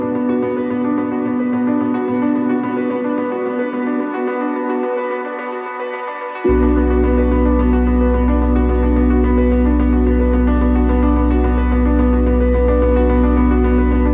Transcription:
Already playing: B3 D4 F#4 B4
0.02 D4
0.15 B3
0.29 F#4
0.42 B3
0.57 B4
0.70 B3
0.84 D4
0.98 B3
1.12 F#4
1.26 B3
1.40 B4
1.53 B3
1.67 D4
1.81 B3
1.94 F#4
2.08 B3
2.22 D4
2.36 B3
2.49 F#4
2.63 B3
2.77 B4
2.90 B3
3.04 D4
3.18 B3
3.32 F#4
3.46 B3
3.59 B4
3.73 B3
3.87 D4
4.00 B3
4.14 F#4
4.27 B3
4.41 D4
4.56 B3
4.69 F#4
4.83 B3
4.97 B4
5.11 B3
5.25 D4
5.39 B3
5.52 F#4
5.66 B3
5.80 B4
5.93 B3
6.07 D4
6.21 B3
6.35 F#4
6.49 B1 B3
6.63 D4
6.76 B3
6.90 F#4
7.04 B3
7.18 B4
7.32 B3
7.45 D4
7.59 B3
7.73 F#4
7.87 B3
8.01 B4
8.14 B3
8.28 D4
8.42 B3
8.56 F#4
8.69 B3
8.83 D4
8.96 B3
9.10 F#4
9.24 B3
9.38 B4
9.52 B3
9.65 D4
9.80 B3
9.93 F#4
10.07 B3
10.20 B4
10.33 B3
10.47 D4
10.61 B3
10.75 F#4
10.89 B3
11.03 D4
11.16 B3
11.31 F#4
11.44 B3
11.57 B4
11.72 B3
11.85 D4
11.99 B3
12.13 F#4
12.27 B3
12.40 B4
12.54 B3
12.68 D4
12.82 B3
12.96 F#4
13.10 B3
13.23 D4
13.37 B3
13.51 F#4
13.64 B3
13.78 B4
13.92 B3
14.05 D4

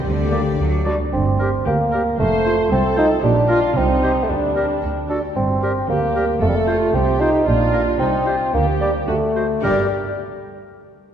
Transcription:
0.03 D2 D3 D4 G4 D5
0.29 G3 A#3 G4 D5
0.57 D2 F#3
0.85 F#3 G3 A3 D4 F#4 D5
1.13 G1 G2 C4
1.39 G4 A#4 D5
1.65 D2 A#3 G4
1.91 G4 A#4 D5
2.18 F1 F2 A3 C5
2.44 F4 A4 C5 F5
2.70 C2 C4 A4
2.96 D#4 F4 A4 C5 F5
3.23 A#1 A#2 D4 G4
3.48 F4 A#4 D5 F5
3.76 C2 C3 C4 D#4
4.03 G4 C5 D#5
4.23 A3
4.29 D2 D3 G3 D4
4.56 G4 A#4 D5
4.82 D2 D3 A4
5.09 D4 F#4 G4 A4 D5
5.36 G1 G2 C4
5.62 G4 A#4 D5
5.88 D2 A#3 G4
6.15 G4 A#4 D5
6.41 F1 F2 A3 A4
6.49 G3
6.56 A3
6.67 F4 A4 C5 F5
6.93 C2 C4 G4
7.20 D#4 F4 A4 C5 F5
7.46 A#1 A#2 D4 F4
7.73 F4 A#4 D5 F5
7.99 C2 C3 C4 D#4
8.26 F4 G4 C5 D#5
8.53 D2 D3 A#3 G4
8.80 G3 G4 A#4 D5
9.07 D2 D3 A3 F#4
9.36 F#4 C5 D#5
9.63 G1 G2 G3 G4 A#4 D5

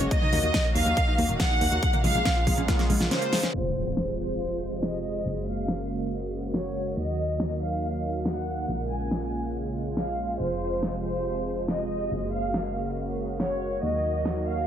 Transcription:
Already playing: A#3 F#4
0.00 F#1 C#4, closed hi-hat
0.11 D#3 F#3 A#3 D#5, kick, closed hi-hat
0.22 D#4, mid tom
0.33 D#2 A#3, open hi-hat, mid tom
0.43 D#2 A#3, closed hi-hat
0.54 F#4, kick, snare, closed hi-hat
0.65 A#4
0.76 D#2 A#3 F5, open hi-hat
0.86 D#2 F#4, closed hi-hat
0.97 A#4, kick, closed hi-hat
1.08 D#4
1.18 D#2 A#3, open hi-hat
1.29 D#1, closed hi-hat
1.40 F#4 F#5, kick, snare, closed hi-hat
1.50 D#4
1.61 D#2 A#3, open hi-hat
1.72 D#2 F#4, closed hi-hat
1.82 C#3 G#3 F4, kick, closed hi-hat
1.93 A#3, closed hi-hat, mid tom
2.04 A#1 G#3 F5, open hi-hat, mid tom
2.15 A#1 G#3, closed hi-hat
2.25 C#4, kick, snare, closed hi-hat
2.36 F4
2.47 A#1 G#3, kick, open hi-hat
2.58 A#1 C#4, closed hi-hat
2.68 F4, kick, snare, closed hi-hat
2.79 A#3, snare, closed hi-hat
2.90 A#1 G#3, open hi-hat
3.01 A#1, snare, closed hi-hat
3.11 C#4 C5, snare, closed hi-hat
3.22 A#3, closed hi-hat
3.33 G#3, snare, open hi-hat
3.43 C#4, snare, closed hi-hat
3.54 F1 C3 F3 G#3 F4 C5, crash, impact
3.97 snare
4.18 C5
4.83 D#5, snare
5.25 F#1 C#3 A#3 F#4
5.47 F5
5.68 snare
6.54 C#5, snare
6.97 D#2 D#3 F#3 A#3 D#5
7.40 snare
7.61 F5
8.26 F#5, snare
8.68 A#1 C#3 G#3 F4
8.90 G#5
9.11 snare
9.97 F5, snare
10.40 F1 C3 F3 C5
10.83 snare
11.04 C5
11.68 D#5, snare
12.11 F#1 C#3 A#3 F#4
12.33 F5
12.54 snare
13.40 C#5, snare
13.83 D#2 D#3 F#3 A#3 D#5
14.25 snare
14.47 F5

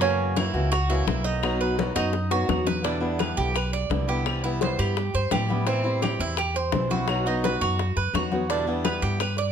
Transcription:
Already playing: F#2
0.00 C#3 E3 A#3 C#4 F#4, high bongo, high conga
0.19 high conga
0.36 E3 A#3 C#4 E4 F#4, high bongo, high conga, claves
0.54 C#2 E3 A#3 C#4 F#4, high bongo, high conga
0.72 F#4, muted steel-string acoustic guitar stroke, high bongo, high conga, claves
0.89 E3 A#3 C#4 E4 F#4, high bongo, high conga
1.06 B1 E3 A#3 C#4 F#4, high bongo, low bongo, high conga
1.24 D#4, high bongo
1.42 B2 F#3 B3 D#4 F#4, high bongo, high conga, claves
1.61 B4, high bongo, high conga
1.78 F#3 B3 D#4 F#4, high bongo, high conga
1.95 F#2 F#3 B3 D#4 F#4, high bongo, claves
2.13 muted steel-string acoustic guitar stroke, high bongo, high conga
2.31 F#3 B3 D#4 F#4, high bongo, high conga
2.48 E2 F#3 B3 D#4 F#4, low bongo, high conga, claves
2.67 B4, low bongo, high conga
2.83 B2 D3 G3 B3 D4 E4, high bongo, high conga
3.00 D3 G3 B3 E4, high conga
3.19 B4, high bongo, high conga, claves
3.37 B1 G4, high bongo, high conga
3.54 B4, muted steel-string acoustic guitar stroke, high bongo, high conga, claves
3.73 D5, high bongo, high conga
3.90 C2 D3 G3 B3 E4, high bongo, low bongo, high conga
4.08 D3 G3 B3 E4 G4, high bongo
4.26 C3 E3 G3 B3 E4, high bongo, high conga, claves
4.44 E3 G3 B3 E4, high bongo, high conga
4.61 C5, high bongo, high conga
4.79 G2 G4, high conga, claves
4.97 muted steel-string acoustic guitar stroke, high bongo, high conga
5.14 G2 C5, high bongo, high conga
5.31 A2 E3 G3 B3 E4 G4, high bongo, low bongo, high conga, claves
5.49 E3 G3 B3 E4, high bongo, high conga
5.67 E3 G3 C4 E4, high bongo
5.84 G3 C4 E4, high conga
6.02 G4, high bongo, high conga, claves
6.19 E2 E4, high bongo, high conga
6.37 G4, muted steel-string acoustic guitar stroke, high bongo, high conga, claves
6.54 C5, high bongo, high conga
6.72 B1 E3 G3 C4 E4, high bongo, low bongo, high conga
6.90 G3 C4 E4 F#4, high bongo, high conga
7.08 B2 F#3 B3 D#4 F#4, high bongo, high conga, claves
7.26 F#3 B3 D#4 F#4, high bongo, high conga
7.44 B4, high bongo, high conga
7.61 F#2 F#4, high conga, claves
7.79 muted steel-string acoustic guitar stroke, high bongo, high conga
7.96 F#2 B4, high bongo, high conga
8.13 E2 F#3 B3 D#4 F#4, high bongo, low bongo, high conga, claves
8.31 F#3 B3 D#4 F#4, high bongo, high conga
8.49 B2 D3 G3 B3 D4 E4, high bongo, high conga
8.67 D3 G3 B3 E4, high conga
8.85 B4, high bongo, high conga, claves
9.02 G2 G4, high bongo, high conga
9.19 B4, muted steel-string acoustic guitar stroke, high bongo, high conga, claves
9.37 D5, high bongo, high conga

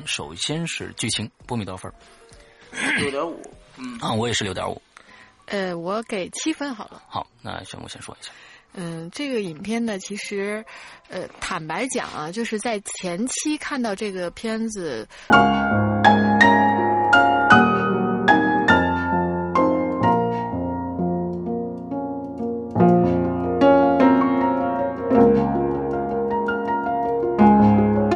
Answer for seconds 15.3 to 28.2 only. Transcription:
15.30 C#2 C#6 F6
15.34 F5
15.71 G#2
16.04 G#3 G#5 G#6
16.41 C#4 A#5 A#6
16.78 F4
17.13 C#4 F5 F6
17.50 D#1 D#2 F#5 D#6 F#6
17.90 F#3
18.28 C4 D#4 G#5 G#6
18.68 F2 A5 F6 A6
19.12 F3
19.55 C4 D#4 C5 C6
20.01 A#1 A#4 F5 A#5
20.52 F2
20.99 F3
21.46 A#3
21.91 C#4
22.39 A#3
22.75 A#1
22.80 F3
23.03 F2
23.24 F4
23.43 A#4
23.61 C#4 C#5
23.82 F5
24.00 C4 A#5
24.21 C#6
24.41 A#5
24.60 F5
24.79 C#5
24.98 A#4
25.10 C4
25.15 C#2 A#3
25.36 C#3
25.55 F4
25.74 A#4
25.93 F5
26.11 A#4
26.31 A#5
26.48 F6
26.68 A#5
26.86 F5
27.05 A#4
27.23 F4
27.39 C#2 G#3
27.59 G#2
27.78 G#4
27.96 C#5
28.11 F4

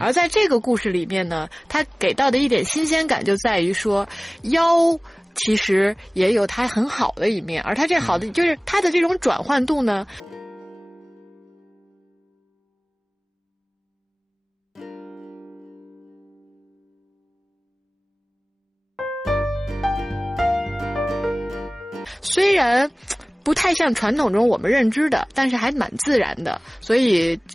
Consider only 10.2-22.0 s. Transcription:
10.26 G3 D4
10.30 F4 A#4
14.75 G3 D4
14.79 F4 A#4
18.99 C5
19.25 G1 G3 D4 F4 A#4 D5
19.67 G3 D4 F4 A#4
19.83 G5
19.96 G3 D4 F4 A#4
20.10 G1
20.37 D2 G3 D4 F4 A#4 F5
20.66 G1
20.79 G3 D4 F4 A#4
20.96 D5
21.07 G3 D4 F4 A#4
21.24 A#4
21.50 G3 D4 F4 A#4
21.92 G3 D4 F4 A#4

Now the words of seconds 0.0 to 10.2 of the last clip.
而在这个故事里面呢，他给到的一点新鲜感就在于说妖其实也有它很好的一面，而它这好的就是它的这种转换度呢，